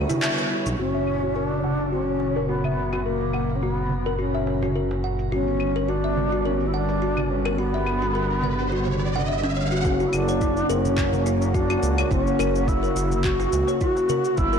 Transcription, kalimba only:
0.09 0.22 E4 loud
0.23 0.31 E5 medium
0.51 0.65 E4 medium
0.79 0.94 F#4 medium
0.94 1.21 E5 medium
1.23 1.35 F#4 medium
1.36 1.63 A#4 medium
1.64 1.91 F#5 medium
1.92 2.07 F#4 medium
2.36 2.48 A#4 medium
2.49 2.64 F#4 medium
2.65 2.91 E5 medium
2.93 3.05 F#4 medium
3.06 3.33 A#4 medium
3.34 3.61 F#5 medium
3.63 3.77 F#4 medium
4.06 4.18 A#4 medium
4.19 4.33 F#4 medium
4.35 4.61 E5 medium
4.63 4.75 F#4 medium
4.76 5.02 A#4 medium
5.04 5.31 F#5 medium
5.32 5.47 F#4 medium
5.76 5.88 A#4 medium
5.89 6.03 F#4 medium
6.04 6.31 E5 medium
6.32 6.44 F#4 medium
6.45 6.72 A#4 medium
6.74 7.01 F#5 medium
7.02 7.16 F#4 medium
7.46 7.58 A#4 loud
7.58 7.73 F#4 medium
7.74 8.01 E5 medium
8.02 8.14 F#4 medium
8.15 8.42 A#4 medium
8.44 8.70 F#5 medium
8.72 8.87 F#4 medium
9.16 9.23 F#5 medium
9.28 9.42 E5 medium
9.44 9.56 C#4 loud
9.57 9.71 C#5 medium
9.72 9.83 F#4 medium
9.84 9.98 F#4 medium
10.00 10.27 F#4 loud
10.29 10.40 C#5 medium
10.42 10.68 E4 medium
10.70 11.12 A#4 loud
11.13 11.21 A#4 medium
11.26 11.53 F#4 medium
11.54 11.68 F#4 loud
11.70 11.97 F#4 loud
11.98 12.10 C#5 medium
12.11 12.38 E4 medium
12.39 12.82 A#4 loud
12.83 12.90 A#4 medium
12.96 13.23 F#4 medium
13.24 13.38 F#4 loud
13.40 13.66 F#4 loud
13.68 13.80 C#5 medium
13.81 14.08 E4 medium
14.10 14.38 A#4 loud
14.53 14.58 A#4 medium

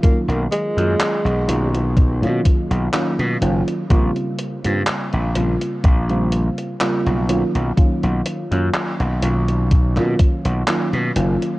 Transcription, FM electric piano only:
0.02 0.71 D#3 medium
0.02 0.71 F#3 medium
0.02 0.71 A#3 medium
0.02 0.71 C#4 medium
0.02 0.72 F4 loud
0.77 1.43 D#3 medium
0.77 1.43 F#3 medium
0.77 1.43 A#3 medium
0.77 1.43 C#4 medium
0.77 1.44 F4 medium
1.48 2.16 D#3 medium
1.48 2.16 F#3 medium
1.48 2.17 A#3 medium
1.48 2.17 C#4 medium
1.48 2.17 F4 medium
2.22 2.88 D#3 medium
2.22 2.88 F#3 medium
2.22 2.88 A#3 medium
2.22 2.88 C#4 medium
2.22 2.89 F4 loud
2.93 3.36 D#3 medium
2.93 3.36 F#3 medium
2.93 3.37 A#3 medium
2.93 3.37 C#4 medium
2.93 3.37 F4 loud
3.41 3.84 D#3 medium
3.41 3.85 F#3 medium
3.41 3.85 A#3 medium
3.41 3.85 C#4 medium
3.41 3.85 F4 loud
3.89 4.58 C#3 loud
3.89 4.58 G3 medium
3.89 4.58 A#3 medium
3.89 4.58 C4 medium
3.89 4.59 F4 loud
4.64 5.30 C#3 medium
4.64 5.30 G3 medium
4.64 5.30 A#3 medium
4.64 5.30 C4 medium
4.64 5.31 F4 medium
5.35 6.03 C#3 medium
5.35 6.04 G3 medium
5.35 6.04 A#3 medium
5.35 6.04 C4 medium
5.35 6.04 F4 medium
6.09 6.75 C#3 medium
6.09 6.75 G3 medium
6.09 6.75 A#3 medium
6.09 6.76 C4 medium
6.09 6.76 F4 loud
6.80 7.23 C#3 medium
6.80 7.23 G3 medium
6.80 7.24 A#3 medium
6.80 7.24 C4 medium
6.80 7.24 F4 loud
7.28 7.72 D#3 medium
7.28 7.72 F#3 medium
7.28 7.72 A#3 medium
7.28 7.72 C#4 medium
7.28 7.72 F4 loud
7.77 8.45 D#3 medium
7.77 8.45 F#3 medium
7.77 8.45 A#3 medium
7.77 8.46 C#4 medium
7.77 8.46 F4 loud
8.51 9.17 D#3 medium
8.51 9.17 F#3 medium
8.51 9.17 A#3 medium
8.51 9.17 C#4 medium
8.51 9.17 F4 medium
9.22 9.90 D#3 medium
9.22 9.90 F#3 medium
9.22 9.91 A#3 medium
9.22 9.91 C#4 medium
9.22 9.91 F4 medium
9.96 10.62 D#3 medium
9.96 10.62 F#3 medium
9.96 10.62 A#3 medium
9.96 10.62 C#4 medium
9.96 10.63 F4 loud
10.67 11.10 D#3 medium
10.67 11.11 F#3 medium
10.67 11.11 A#3 medium
10.67 11.11 C#4 medium
10.67 11.11 F4 loud
11.16 11.58 D#3 medium
11.16 11.58 F#3 medium
11.16 11.58 A#3 medium
11.16 11.58 C#4 medium
11.16 11.58 F4 loud

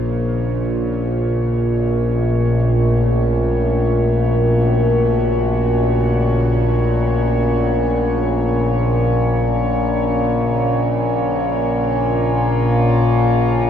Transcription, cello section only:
0.00 13.69 C#3 medium
0.00 1.05 A#3 medium
0.00 1.05 F4 medium
0.00 13.69 C#5 medium
2.08 8.94 A3 medium
4.06 8.95 F#4 medium
10.15 13.69 A#3 medium
11.96 13.69 F4 medium

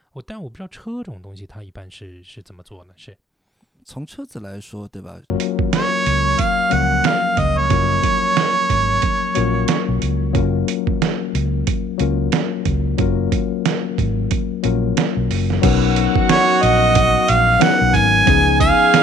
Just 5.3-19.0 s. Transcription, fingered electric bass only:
6.07 6.33 C#2 medium
6.72 6.99 C#2 medium
7.38 7.73 C#2 medium
7.71 7.98 F#1 medium
8.70 8.97 G#1 medium
9.37 9.64 A#1 medium
9.89 10.00 B1 medium
10.02 10.37 C#2 medium
10.35 10.62 F#1 medium
11.35 11.62 C#2 medium
12.00 12.27 C#2 medium
12.66 12.93 C#2 medium
12.99 13.26 F#1 medium
13.99 14.26 G#1 medium
14.65 14.91 A#1 medium
15.17 15.28 B1 medium
15.31 15.58 F#1 medium
15.64 16.06 B1 medium
16.63 17.17 A#1 medium
17.29 17.56 A#1 loud
17.81 17.92 B1 medium
17.95 18.21 G#1 medium
18.28 18.70 C#2 loud

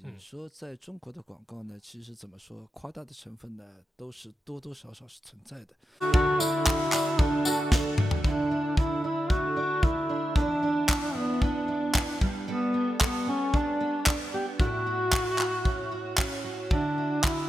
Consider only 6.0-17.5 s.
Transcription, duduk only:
6.00 6.13 F#4 loud
6.13 6.41 F#4 loud
6.40 7.22 E4 loud
7.20 7.72 D4 medium
8.25 8.74 D4 medium
8.78 9.02 E4 medium
9.04 9.32 E4 medium
9.30 9.85 F#4 medium
9.84 10.35 E4 medium
10.36 11.17 D4 medium
11.16 11.44 B3 medium
11.42 12.21 D4 medium
12.48 12.97 B3 medium
13.02 13.26 B3 medium
13.29 13.57 C#4 medium
13.56 14.08 D4 medium
14.34 14.46 G4 medium
14.60 16.14 F#4 loud
16.72 17.26 D4 loud
17.25 17.48 E4 medium

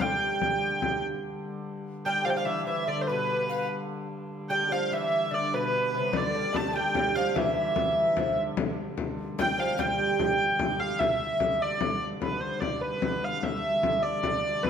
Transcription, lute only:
0.01 0.99 G3 medium
2.06 2.25 G3 medium
2.26 2.35 F3 medium
2.36 2.46 F3 medium
2.45 2.66 E3 medium
2.67 2.87 E3 medium
2.87 3.08 D3 medium
3.10 3.66 B2 medium
4.50 4.71 G3 medium
4.71 4.92 F3 medium
4.92 5.31 E3 medium
5.31 5.53 D3 medium
5.53 5.95 B2 medium
5.95 6.14 C3 medium
6.14 6.33 D3 medium
6.35 6.55 G3 medium
6.56 6.76 A3 medium
6.75 6.96 G3 medium
6.97 7.15 G3 medium
7.16 7.36 F3 medium
7.36 8.19 E3 medium
8.18 8.36 F3 medium
9.39 9.58 G3 medium
9.59 9.78 F3 medium
9.79 10.76 G3 medium

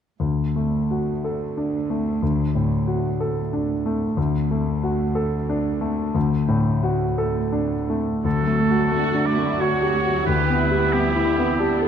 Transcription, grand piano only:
0.20 2.17 D2 soft
0.56 1.11 A3 soft
0.91 1.44 F#4 soft
1.24 1.76 A4 soft
1.57 2.09 D4 soft
1.90 2.42 A3 soft
2.22 4.13 D2 soft
2.55 3.07 A2 soft
2.87 3.39 F#4 soft
3.20 3.72 A4 soft
3.53 4.04 D4 soft
3.86 4.18 A3 soft
4.17 6.11 D2 soft
4.51 5.03 A3 soft
4.83 5.35 F#4 soft
5.15 5.68 A4 soft
5.49 6.02 D4 soft
5.81 6.35 A3 soft
6.14 8.21 D2 soft
6.48 7.03 A2 soft
6.83 7.39 F#4 soft
7.18 7.75 A4 soft
7.52 8.11 D4 soft
7.90 8.25 A3 soft
8.24 10.23 D2 soft
8.47 8.84 A3 soft
8.70 9.07 F#4 soft
8.92 9.29 A3 soft
9.14 9.51 D4 soft
9.38 9.74 A3 soft
9.60 9.96 F#4 soft
9.82 10.05 G4 soft
10.05 10.27 F#4 soft
10.27 11.88 D2 soft
10.50 10.85 B3 soft
10.71 11.06 G4 soft
10.94 11.29 B3 soft
11.16 11.51 E4 soft
11.39 11.74 B3 soft
11.60 11.88 G4 soft
11.81 11.88 A4 soft

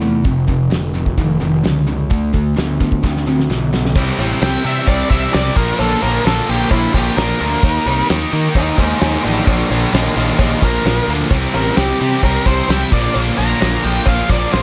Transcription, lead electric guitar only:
4.42 4.64 G5 loud
4.66 4.87 E5 medium
4.88 5.10 D5 medium
5.10 5.32 E5 medium
5.33 5.56 D5 loud
5.56 5.78 A#4 medium
5.80 6.02 A4 medium
6.03 6.25 A#4 medium
6.26 6.48 A4 medium
6.49 6.71 G4 loud
6.71 6.94 E4 medium
6.95 7.17 G4 medium
7.17 8.06 A#4 loud
8.56 8.77 D#4 loud
8.56 8.78 C5 loud
8.78 9.00 D#4 medium
8.78 9.01 C5 medium
9.01 9.22 D#4 medium
9.01 9.24 C5 medium
9.24 9.45 D4 medium
9.24 9.46 A#4 medium
9.46 9.68 D4 medium
9.46 9.69 A#4 medium
9.70 9.91 D4 medium
9.70 9.93 A#4 medium
9.94 10.15 A#3 medium
9.94 10.16 G4 medium
10.16 10.38 A#3 medium
10.16 10.39 G4 medium
10.40 10.61 A#3 medium
10.40 10.62 G4 loud
10.64 11.08 A#4 loud
11.55 11.77 A#4 medium
11.78 12.22 G4 medium
12.25 12.46 A#4 loud
12.46 12.68 C5 medium
12.71 12.92 G5 medium
12.93 13.15 D5 loud
13.38 13.82 A#5 loud
13.84 14.06 G5 loud
14.09 14.30 F5 loud
14.30 14.52 D5 medium
14.53 14.63 C5 medium

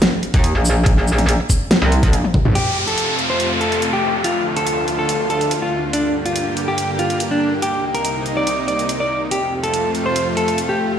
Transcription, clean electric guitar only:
2.55 2.77 G4 medium
2.87 3.16 A4 medium
3.30 3.51 C5 medium
3.61 3.82 A4 medium
3.93 4.15 G4 medium
4.24 4.46 F4 medium
4.57 4.85 A4 medium
4.99 5.20 A4 medium
5.30 5.51 A4 medium
5.62 5.84 F4 medium
5.93 6.15 D4 medium
6.26 6.54 F4 medium
6.68 6.89 G4 medium
6.99 7.20 F4 medium
7.31 7.53 D4 medium
7.62 7.84 G4 medium
7.95 8.23 A#4 medium
8.37 8.58 D5 medium
8.68 8.89 D5 medium
9.00 9.22 D5 medium
9.31 9.53 G4 medium
9.63 9.92 A4 medium
10.06 10.27 C5 medium
10.37 10.58 A4 medium
10.69 10.91 G4 medium

